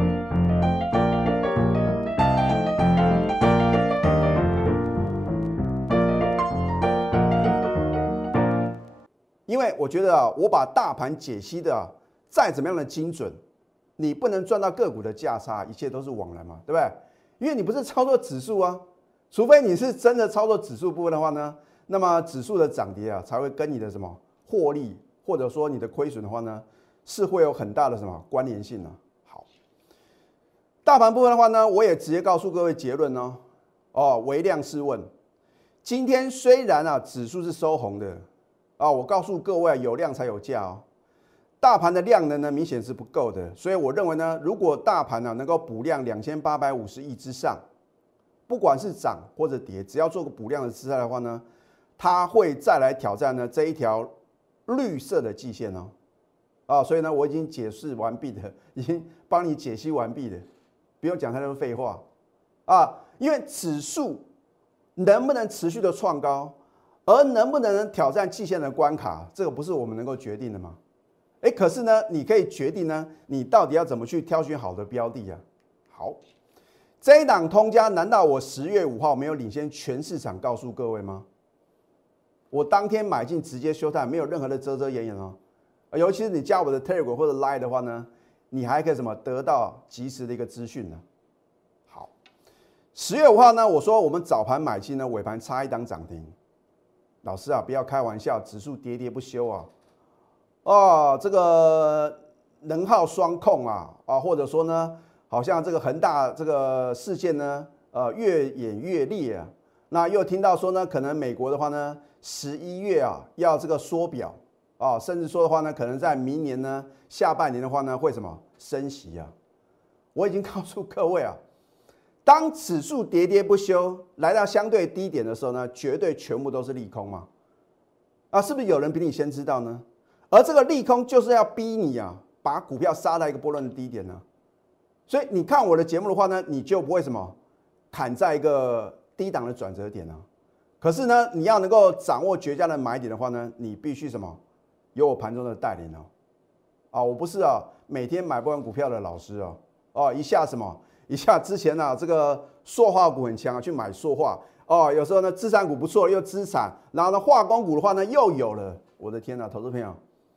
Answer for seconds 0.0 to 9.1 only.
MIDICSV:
0, 0, Header, 1, 2, 480
1, 0, Start_track
1, 0, Key_signature, -2, "major"
1, 0, Tempo, 310078
1, 1438, Time_signature, 4, 2, 24, 8
1, 14031, End_track
2, 0, Start_track
2, 0, Title_t, "Grand piano"
2, 0, Program_c, 0, 0
2, 0, Control_c, 0, 64, 127
2, 0, Note_on_c, 0, 53, 40
2, 0, Note_on_c, 0, 62, 42
2, 0, Note_on_c, 0, 70, 73
2, 0, Note_on_c, 0, 74, 73
2, 0, Note_on_c, 0, 77, 93
2, 2, Note_on_c, 0, 58, 39
2, 17, Control_c, 0, 64, 0
2, 252, Note_off_c, 0, 53, 0
2, 262, Note_off_c, 0, 62, 0
2, 265, Note_off_c, 0, 58, 0
2, 472, Note_on_c, 0, 29, 61
2, 482, Note_on_c, 0, 41, 67
2, 701, Note_off_c, 0, 70, 0
2, 702, Note_off_c, 0, 74, 0
2, 735, Control_c, 0, 64, 127
2, 755, Note_off_c, 0, 77, 0
2, 761, Note_on_c, 0, 75, 68
2, 883, Note_off_c, 0, 29, 0
2, 888, Note_off_c, 0, 41, 0
2, 948, Note_on_c, 0, 53, 39
2, 955, Note_on_c, 0, 57, 38
2, 960, Note_off_c, 0, 75, 0
2, 962, Note_on_c, 0, 79, 88
2, 963, Note_on_c, 0, 60, 41
2, 979, Control_c, 0, 64, 0
2, 1214, Note_off_c, 0, 53, 0
2, 1220, Note_off_c, 0, 57, 0
2, 1226, Note_off_c, 0, 60, 0
2, 1241, Note_off_c, 0, 79, 0
2, 1249, Note_on_c, 0, 77, 76
2, 1428, Note_on_c, 0, 34, 63
2, 1430, Note_on_c, 0, 46, 73
2, 1443, Note_off_c, 0, 77, 0
2, 1444, Note_on_c, 0, 79, 100
2, 1461, Note_on_c, 0, 74, 75
2, 1465, Note_on_c, 0, 70, 74
2, 1701, Control_c, 0, 64, 127
2, 1711, Note_off_c, 0, 74, 0
2, 1713, Note_off_c, 0, 70, 0
2, 1721, Note_off_c, 0, 79, 0
2, 1738, Note_on_c, 0, 77, 73
2, 1839, Note_off_c, 0, 34, 0
2, 1841, Note_off_c, 0, 46, 0
2, 1925, Note_off_c, 0, 77, 0
2, 1930, Note_on_c, 0, 53, 37
2, 1931, Control_c, 0, 64, 0
2, 1939, Note_on_c, 0, 62, 45
2, 1941, Note_on_c, 0, 58, 42
2, 1948, Note_on_c, 0, 77, 83
2, 1963, Note_on_c, 0, 74, 61
2, 1967, Note_on_c, 0, 70, 62
2, 2190, Note_off_c, 0, 53, 0
2, 2196, Note_off_c, 0, 62, 0
2, 2198, Note_off_c, 0, 58, 0
2, 2202, Note_off_c, 0, 74, 0
2, 2204, Note_off_c, 0, 70, 0
2, 2213, Note_off_c, 0, 77, 0
2, 2216, Note_on_c, 0, 73, 87
2, 2237, Note_on_c, 0, 70, 59
2, 2240, Note_on_c, 0, 67, 60
2, 2410, Note_on_c, 0, 46, 72
2, 2416, Note_on_c, 0, 34, 63
2, 2658, Control_c, 0, 64, 127
2, 2664, Note_off_c, 0, 70, 0
2, 2665, Note_off_c, 0, 67, 0
2, 2685, Note_off_c, 0, 73, 0
2, 2702, Note_on_c, 0, 75, 82
2, 2811, Note_off_c, 0, 46, 0
2, 2815, Note_off_c, 0, 34, 0
2, 2890, Control_c, 0, 64, 0
2, 2896, Note_on_c, 0, 55, 42
2, 2898, Note_on_c, 0, 58, 47
2, 2900, Note_on_c, 0, 64, 47
2, 3154, Note_off_c, 0, 55, 0
2, 3155, Note_off_c, 0, 58, 0
2, 3156, Note_off_c, 0, 64, 0
2, 3168, Note_off_c, 0, 75, 0
2, 3194, Note_on_c, 0, 76, 80
2, 3364, Note_on_c, 0, 48, 75
2, 3369, Note_on_c, 0, 36, 71
2, 3373, Note_off_c, 0, 76, 0
2, 3387, Note_on_c, 0, 81, 115
2, 3398, Note_on_c, 0, 75, 79
2, 3407, Note_on_c, 0, 77, 86
2, 3598, Control_c, 0, 64, 127
2, 3638, Note_off_c, 0, 75, 0
2, 3643, Note_off_c, 0, 77, 0
2, 3651, Note_off_c, 0, 81, 0
2, 3671, Note_on_c, 0, 79, 105
2, 3767, Note_off_c, 0, 48, 0
2, 3770, Note_off_c, 0, 36, 0
2, 3835, Note_off_c, 0, 79, 0
2, 3841, Note_on_c, 0, 53, 56
2, 3847, Note_on_c, 0, 57, 51
2, 3857, Control_c, 0, 64, 0
2, 3858, Note_on_c, 0, 79, 108
2, 3859, Note_on_c, 0, 63, 58
2, 4102, Note_off_c, 0, 53, 0
2, 4107, Note_off_c, 0, 57, 0
2, 4116, Note_off_c, 0, 63, 0
2, 4123, Note_on_c, 0, 75, 95
2, 4126, Note_off_c, 0, 79, 0
2, 4304, Note_on_c, 0, 29, 81
2, 4305, Note_on_c, 0, 41, 85
2, 4317, Note_off_c, 0, 75, 0
2, 4320, Note_on_c, 0, 79, 107
2, 4563, Control_c, 0, 64, 127
2, 4596, Note_off_c, 0, 79, 0
2, 4599, Note_on_c, 0, 77, 102
2, 4620, Note_on_c, 0, 72, 76
2, 4624, Note_on_c, 0, 69, 75
2, 4715, Note_off_c, 0, 29, 0
2, 4715, Note_off_c, 0, 41, 0
2, 4789, Note_on_c, 0, 55, 51
2, 4790, Note_on_c, 0, 57, 54
2, 4797, Note_on_c, 0, 63, 64
2, 4813, Control_c, 0, 64, 0
2, 5053, Note_off_c, 0, 55, 0
2, 5053, Note_off_c, 0, 72, 0
2, 5054, Note_off_c, 0, 57, 0
2, 5055, Note_off_c, 0, 69, 0
2, 5059, Note_off_c, 0, 63, 0
2, 5075, Note_off_c, 0, 77, 0
2, 5092, Note_on_c, 0, 79, 102
2, 5259, Note_off_c, 0, 79, 0
2, 5277, Note_on_c, 0, 34, 80
2, 5278, Note_on_c, 0, 46, 92
2, 5283, Note_on_c, 0, 79, 122
2, 5303, Note_on_c, 0, 70, 97
2, 5307, Note_on_c, 0, 74, 95
2, 5522, Control_c, 0, 64, 127
2, 5549, Note_off_c, 0, 70, 0
2, 5551, Note_off_c, 0, 74, 0
2, 5557, Note_off_c, 0, 79, 0
2, 5569, Note_on_c, 0, 77, 86
2, 5682, Note_off_c, 0, 34, 0
2, 5683, Note_off_c, 0, 46, 0
2, 5751, Note_off_c, 0, 77, 0
2, 5761, Note_on_c, 0, 53, 48
2, 5762, Note_on_c, 0, 58, 50
2, 5770, Control_c, 0, 64, 0
2, 5770, Note_on_c, 0, 62, 50
2, 5774, Note_on_c, 0, 77, 106
2, 5784, Note_on_c, 0, 70, 71
2, 5794, Note_on_c, 0, 74, 74
2, 6021, Note_off_c, 0, 74, 0
2, 6022, Note_off_c, 0, 53, 0
2, 6023, Note_off_c, 0, 58, 0
2, 6029, Note_off_c, 0, 62, 0
2, 6029, Note_off_c, 0, 70, 0
2, 6043, Note_off_c, 0, 77, 0
2, 6044, Note_on_c, 0, 74, 91
2, 6233, Note_on_c, 0, 51, 66
2, 6237, Note_off_c, 0, 74, 0
2, 6237, Note_on_c, 0, 55, 44
2, 6239, Note_on_c, 0, 39, 85
2, 6243, Note_on_c, 0, 75, 105
2, 6252, Note_on_c, 0, 58, 47
2, 6256, Note_on_c, 0, 62, 46
2, 6266, Note_on_c, 0, 70, 72
2, 6273, Note_on_c, 0, 67, 73
2, 6483, Control_c, 0, 64, 127
2, 6499, Note_off_c, 0, 55, 0
2, 6510, Note_off_c, 0, 58, 0
2, 6510, Note_off_c, 0, 70, 0
2, 6513, Note_off_c, 0, 62, 0
2, 6514, Note_off_c, 0, 67, 0
2, 6517, Note_off_c, 0, 75, 0
2, 6540, Note_on_c, 0, 74, 85
2, 6640, Note_off_c, 0, 51, 0
2, 6643, Note_off_c, 0, 39, 0
2, 6724, Note_off_c, 0, 74, 0
2, 6730, Control_c, 0, 64, 0
2, 6739, Note_on_c, 0, 41, 69
2, 6739, Note_on_c, 0, 57, 41
2, 6740, Note_on_c, 0, 53, 36
2, 6744, Note_on_c, 0, 29, 61
2, 6751, Note_on_c, 0, 72, 84
2, 6770, Note_on_c, 0, 65, 64
2, 6778, Note_on_c, 0, 69, 61
2, 6960, Control_c, 0, 64, 127
2, 6995, Note_off_c, 0, 53, 0
2, 6995, Note_off_c, 0, 57, 0
2, 7040, Note_off_c, 0, 65, 0
2, 7044, Note_off_c, 0, 69, 0
2, 7050, Note_off_c, 0, 72, 0
2, 7069, Note_on_c, 0, 69, 73
2, 7134, Note_off_c, 0, 41, 0
2, 7137, Note_off_c, 0, 29, 0
2, 7203, Note_on_c, 0, 46, 58
2, 7209, Note_off_c, 0, 69, 0
2, 7211, Control_c, 0, 64, 0
2, 7215, Note_on_c, 0, 70, 67
2, 7235, Note_on_c, 0, 62, 53
2, 7239, Note_on_c, 0, 65, 56
2, 7441, Control_c, 0, 64, 127
2, 7581, Note_off_c, 0, 46, 0
2, 7671, Note_on_c, 0, 43, 53
2, 7674, Note_on_c, 0, 31, 49
2, 7690, Control_c, 0, 64, 0
2, 8031, Note_off_c, 0, 43, 0
2, 8032, Note_off_c, 0, 31, 0
2, 8148, Note_on_c, 0, 33, 53
2, 8148, Note_on_c, 0, 45, 47
2, 8509, Note_off_c, 0, 33, 0
2, 8509, Note_off_c, 0, 45, 0
2, 8591, Note_off_c, 0, 62, 0
2, 8593, Note_off_c, 0, 65, 0
2, 8630, Note_on_c, 0, 48, 53
2, 8638, Note_on_c, 0, 36, 56
2, 8643, Note_off_c, 0, 70, 0
2, 8990, Note_off_c, 0, 48, 0
2, 8995, Note_off_c, 0, 36, 0
2, 9127, Note_on_c, 0, 34, 66
2, 9127, Note_on_c, 0, 46, 68
2, 9142, Note_on_c, 0, 74, 93
2, 9159, Note_on_c, 0, 65, 60
2, 9163, Note_on_c, 0, 70, 65
2, 9373, Control_c, 0, 64, 127
2, 9398, Note_off_c, 0, 65, 0
2, 9400, Note_off_c, 0, 70, 0
2, 9407, Note_off_c, 0, 74, 0
2, 9421, Note_on_c, 0, 75, 78
2, 9528, Note_off_c, 0, 34, 0
2, 9529, Note_off_c, 0, 46, 0
2, 9596, Note_on_c, 0, 58, 38
2, 9597, Note_on_c, 0, 53, 35
2, 9605, Note_off_c, 0, 75, 0
2, 9606, Control_c, 0, 64, 0
2, 9608, Note_on_c, 0, 77, 81
2, 9614, Note_on_c, 0, 65, 42
2, 9625, Note_on_c, 0, 70, 66
2, 9625, Note_on_c, 0, 74, 64
2, 9859, Note_off_c, 0, 58, 0
2, 9860, Note_off_c, 0, 53, 0
2, 9870, Note_off_c, 0, 74, 0
2, 9871, Note_off_c, 0, 70, 0
2, 9872, Note_off_c, 0, 65, 0
2, 9881, Note_off_c, 0, 77, 0
2, 9884, Note_on_c, 0, 84, 94
2, 9908, Note_on_c, 0, 77, 66
2, 10069, Note_on_c, 0, 41, 55
2, 10073, Note_on_c, 0, 29, 61
2, 10339, Note_off_c, 0, 77, 0
2, 10344, Note_on_c, 0, 82, 74
2, 10359, Note_off_c, 0, 84, 0
2, 10479, Note_off_c, 0, 41, 0
2, 10481, Note_off_c, 0, 29, 0
2, 10542, Note_on_c, 0, 53, 46
2, 10548, Note_off_c, 0, 82, 0
2, 10549, Note_on_c, 0, 58, 45
2, 10551, Note_on_c, 0, 65, 48
2, 10554, Note_on_c, 0, 79, 101
2, 10570, Note_on_c, 0, 74, 72
2, 10581, Note_on_c, 0, 70, 68
2, 10810, Note_off_c, 0, 53, 0
2, 10814, Note_off_c, 0, 58, 0
2, 10816, Note_off_c, 0, 65, 0
2, 11009, Note_off_c, 0, 74, 0
2, 11015, Note_off_c, 0, 70, 0
2, 11016, Note_on_c, 0, 34, 73
2, 11026, Note_on_c, 0, 46, 78
2, 11035, Note_off_c, 0, 79, 0
2, 11038, Note_on_c, 0, 78, 90
2, 11050, Note_on_c, 0, 70, 70
2, 11055, Note_on_c, 0, 75, 67
2, 11298, Control_c, 0, 64, 127
2, 11304, Note_off_c, 0, 70, 0
2, 11307, Note_off_c, 0, 75, 0
2, 11317, Note_off_c, 0, 78, 0
2, 11322, Note_on_c, 0, 77, 87
2, 11433, Note_off_c, 0, 34, 0
2, 11438, Note_off_c, 0, 46, 0
2, 11505, Note_on_c, 0, 54, 46
2, 11505, Note_on_c, 0, 58, 44
2, 11508, Note_on_c, 0, 63, 48
2, 11516, Note_on_c, 0, 78, 96
2, 11518, Note_off_c, 0, 77, 0
2, 11528, Control_c, 0, 64, 0
2, 11535, Note_on_c, 0, 75, 75
2, 11537, Note_on_c, 0, 70, 71
2, 11772, Note_off_c, 0, 54, 0
2, 11773, Note_off_c, 0, 58, 0
2, 11775, Note_off_c, 0, 63, 0
2, 11782, Note_off_c, 0, 75, 0
2, 11789, Note_off_c, 0, 70, 0
2, 11797, Note_off_c, 0, 78, 0
2, 11805, Note_on_c, 0, 75, 82
2, 11832, Note_on_c, 0, 66, 64
2, 11835, Note_on_c, 0, 70, 61
2, 11993, Note_on_c, 0, 39, 62
2, 11994, Note_on_c, 0, 51, 55
2, 12263, Note_off_c, 0, 66, 0
2, 12265, Note_off_c, 0, 70, 0
2, 12278, Note_on_c, 0, 78, 72
2, 12282, Note_off_c, 0, 75, 0
2, 12303, Note_on_c, 0, 70, 54
2, 12309, Note_on_c, 0, 75, 59
2, 12404, Note_off_c, 0, 39, 0
2, 12404, Note_off_c, 0, 51, 0
2, 12479, Note_on_c, 0, 54, 39
2, 12489, Note_on_c, 0, 58, 36
2, 12492, Note_on_c, 0, 63, 42
2, 12735, Note_off_c, 0, 78, 0
2, 12739, Note_off_c, 0, 70, 0
2, 12742, Note_off_c, 0, 75, 0
2, 12743, Note_off_c, 0, 54, 0
2, 12751, Note_off_c, 0, 58, 0
2, 12753, Note_off_c, 0, 63, 0
2, 12758, Note_on_c, 0, 78, 58
2, 12907, Note_on_c, 0, 53, 67
2, 12910, Note_on_c, 0, 46, 85
2, 12911, Note_on_c, 0, 62, 68
2, 12918, Note_on_c, 0, 70, 66
2, 12921, Note_on_c, 0, 65, 70
2, 12924, Note_on_c, 0, 74, 66
2, 12943, Note_on_c, 0, 82, 55
2, 12958, Note_off_c, 0, 78, 0
2, 13148, Control_c, 0, 64, 127
2, 13230, Note_off_c, 0, 53, 0
2, 13232, Note_off_c, 0, 46, 0
2, 13232, Note_off_c, 0, 62, 0
2, 13236, Note_off_c, 0, 70, 0
2, 13238, Note_off_c, 0, 65, 0
2, 13239, Note_off_c, 0, 74, 0
2, 13250, Note_off_c, 0, 82, 0
2, 13324, Control_c, 0, 64, 0
2, 14031, End_track
0, 0, End_of_file